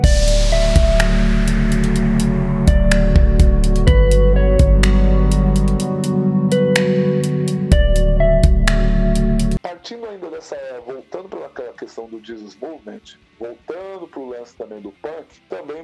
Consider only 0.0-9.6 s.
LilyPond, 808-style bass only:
\new Staff \with { instrumentName = "808-style bass" } { \clef bass \time 4/4 \key d \major \tempo 4 = 125 d,,4. d,,2~ d,,8~ | d,,8 e,,8 d,,8 d,,4 d,,8 d,,4 | g,,4. g,,2~ g,,8 | r1 |
d,,4. d,,2~ d,,8 | }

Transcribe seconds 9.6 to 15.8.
Partindo ainda dessa. voltando para aquela questão do Jesus Movement, voltando para o lance também do punk, também